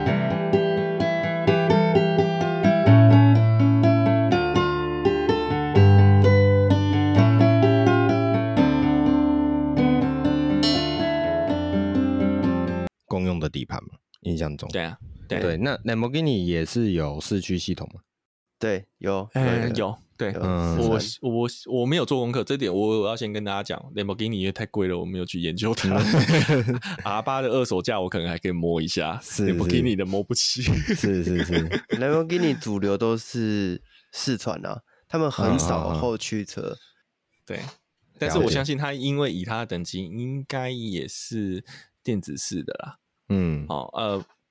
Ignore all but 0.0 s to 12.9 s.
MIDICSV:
0, 0, Header, 1, 2, 480
1, 0, Start_track
1, 0, Tempo, 473186
1, 55, Time_signature, 3, 2, 24, 8
1, 9175, Tempo, 483871
1, 12973, End_track
2, 0, Start_track
2, 0, Title_t, "Steel-string acoustic guitar"
2, 0, Program_c, 0, 25
2, 0, Note_on_c, 0, 67, 88
2, 62, Note_on_c, 0, 48, 70
2, 70, Note_on_c, 0, 52, 51
2, 76, Note_on_c, 0, 55, 48
2, 84, Note_on_c, 0, 57, 51
2, 297, Note_off_c, 0, 48, 0
2, 304, Note_off_c, 0, 52, 0
2, 308, Note_on_c, 0, 52, 56
2, 526, Note_off_c, 0, 67, 0
2, 538, Note_on_c, 0, 67, 91
2, 771, Note_off_c, 0, 57, 0
2, 783, Note_on_c, 0, 57, 49
2, 1011, Note_off_c, 0, 67, 0
2, 1015, Note_on_c, 0, 64, 94
2, 1248, Note_off_c, 0, 52, 0
2, 1252, Note_on_c, 0, 52, 66
2, 1488, Note_off_c, 0, 64, 0
2, 1491, Note_off_c, 0, 57, 0
2, 1493, Note_off_c, 0, 52, 0
2, 1493, Note_on_c, 0, 52, 81
2, 1495, Note_on_c, 0, 67, 102
2, 1718, Note_off_c, 0, 67, 0
2, 1722, Note_on_c, 0, 69, 100
2, 1723, Note_off_c, 0, 55, 0
2, 1735, Note_on_c, 0, 55, 62
2, 1962, Note_off_c, 0, 69, 0
2, 1979, Note_on_c, 0, 67, 89
2, 2203, Note_off_c, 0, 67, 0
2, 2215, Note_on_c, 0, 67, 94
2, 2442, Note_on_c, 0, 65, 97
2, 2658, Note_off_c, 0, 55, 0
2, 2670, Note_on_c, 0, 55, 68
2, 2677, Note_off_c, 0, 65, 0
2, 2681, Note_on_c, 0, 64, 91
2, 2886, Note_off_c, 0, 55, 0
2, 2895, Note_off_c, 0, 52, 0
2, 2902, Note_on_c, 0, 45, 78
2, 2905, Note_on_c, 0, 57, 53
2, 2912, Note_on_c, 0, 61, 55
2, 2926, Note_off_c, 0, 67, 0
2, 3143, Note_off_c, 0, 57, 0
2, 3147, Note_on_c, 0, 57, 64
2, 3157, Note_off_c, 0, 61, 0
2, 3161, Note_off_c, 0, 64, 0
2, 3169, Note_on_c, 0, 61, 81
2, 3396, Note_off_c, 0, 61, 0
2, 3400, Note_on_c, 0, 64, 88
2, 3646, Note_on_c, 0, 61, 51
2, 3876, Note_off_c, 0, 64, 0
2, 3889, Note_on_c, 0, 64, 90
2, 4103, Note_off_c, 0, 57, 0
2, 4115, Note_on_c, 0, 57, 60
2, 4336, Note_off_c, 0, 57, 0
2, 4345, Note_off_c, 0, 61, 0
2, 4364, Note_off_c, 0, 45, 0
2, 4370, Note_on_c, 0, 38, 75
2, 4374, Note_off_c, 0, 64, 0
2, 4380, Note_on_c, 0, 65, 97
2, 4608, Note_off_c, 0, 65, 0
2, 4610, Note_on_c, 0, 50, 52
2, 4621, Note_on_c, 0, 65, 99
2, 5123, Note_on_c, 0, 67, 87
2, 5355, Note_off_c, 0, 67, 0
2, 5364, Note_on_c, 0, 69, 102
2, 5570, Note_off_c, 0, 50, 0
2, 5582, Note_on_c, 0, 50, 64
2, 5588, Note_off_c, 0, 65, 0
2, 5826, Note_off_c, 0, 38, 0
2, 5831, Note_on_c, 0, 43, 78
2, 5834, Note_off_c, 0, 69, 0
2, 5838, Note_on_c, 0, 67, 103
2, 6057, Note_off_c, 0, 50, 0
2, 6069, Note_on_c, 0, 50, 58
2, 6313, Note_off_c, 0, 67, 0
2, 6330, Note_on_c, 0, 71, 110
2, 6795, Note_off_c, 0, 71, 0
2, 6799, Note_on_c, 0, 62, 91
2, 7016, Note_off_c, 0, 50, 0
2, 7028, Note_on_c, 0, 50, 65
2, 7235, Note_off_c, 0, 43, 0
2, 7260, Note_on_c, 0, 45, 77
2, 7264, Note_off_c, 0, 50, 0
2, 7268, Note_off_c, 0, 62, 0
2, 7272, Note_on_c, 0, 57, 57
2, 7282, Note_on_c, 0, 61, 51
2, 7288, Note_on_c, 0, 64, 108
2, 7491, Note_off_c, 0, 57, 0
2, 7495, Note_on_c, 0, 57, 60
2, 7499, Note_off_c, 0, 64, 0
2, 7511, Note_on_c, 0, 64, 91
2, 7734, Note_on_c, 0, 67, 98
2, 7973, Note_off_c, 0, 64, 0
2, 7977, Note_on_c, 0, 65, 94
2, 8203, Note_off_c, 0, 65, 0
2, 8207, Note_on_c, 0, 64, 94
2, 8452, Note_off_c, 0, 67, 0
2, 8455, Note_off_c, 0, 57, 0
2, 8459, Note_on_c, 0, 57, 62
2, 8676, Note_off_c, 0, 61, 0
2, 8689, Note_on_c, 0, 38, 80
2, 8690, Note_off_c, 0, 64, 0
2, 8691, Note_on_c, 0, 62, 83
2, 8693, Note_off_c, 0, 45, 0
2, 8699, Note_off_c, 0, 57, 0
2, 8703, Note_on_c, 0, 50, 52
2, 8708, Note_on_c, 0, 60, 57
2, 8938, Note_off_c, 0, 50, 0
2, 8951, Note_on_c, 0, 50, 54
2, 9180, Note_off_c, 0, 60, 0
2, 9191, Note_on_c, 0, 60, 44
2, 9878, Note_off_c, 0, 50, 0
2, 9890, Note_on_c, 0, 50, 59
2, 9906, Note_on_c, 0, 59, 78
2, 10115, Note_off_c, 0, 60, 0
2, 10122, Note_off_c, 0, 38, 0
2, 10133, Note_off_c, 0, 62, 0
2, 10134, Note_on_c, 0, 38, 55
2, 10137, Note_off_c, 0, 59, 0
2, 10141, Note_on_c, 0, 60, 67
2, 10366, Note_on_c, 0, 62, 64
2, 10615, Note_on_c, 0, 55, 36
2, 10744, Note_off_c, 0, 55, 0
2, 10744, Note_on_c, 0, 57, 30
2, 10855, Note_off_c, 0, 62, 0
2, 10863, Note_on_c, 0, 65, 62
2, 10864, Note_off_c, 0, 60, 0
2, 11092, Note_off_c, 0, 38, 0
2, 11102, Note_off_c, 0, 65, 0
2, 11103, Note_on_c, 0, 38, 46
2, 11108, Note_on_c, 0, 64, 64
2, 11342, Note_off_c, 0, 38, 0
2, 11346, Note_on_c, 0, 40, 46
2, 11581, Note_off_c, 0, 40, 0
2, 11581, Note_off_c, 0, 50, 0
2, 11582, Note_off_c, 0, 57, 0
2, 11582, Note_off_c, 0, 64, 0
2, 11585, Note_on_c, 0, 41, 62
2, 11606, Note_on_c, 0, 62, 71
2, 11835, Note_on_c, 0, 55, 36
2, 12054, Note_on_c, 0, 60, 64
2, 12302, Note_off_c, 0, 55, 0
2, 12306, Note_on_c, 0, 55, 41
2, 12529, Note_off_c, 0, 60, 0
2, 12529, Note_on_c, 0, 53, 47
2, 12541, Note_on_c, 0, 60, 70
2, 12548, Note_off_c, 0, 62, 0
2, 12763, Note_off_c, 0, 60, 0
2, 12775, Note_on_c, 0, 60, 67
2, 12973, Note_off_c, 0, 41, 0
2, 12973, Note_off_c, 0, 53, 0
2, 12973, Note_off_c, 0, 55, 0
2, 12973, Note_off_c, 0, 60, 0
2, 12973, End_track
0, 0, End_of_file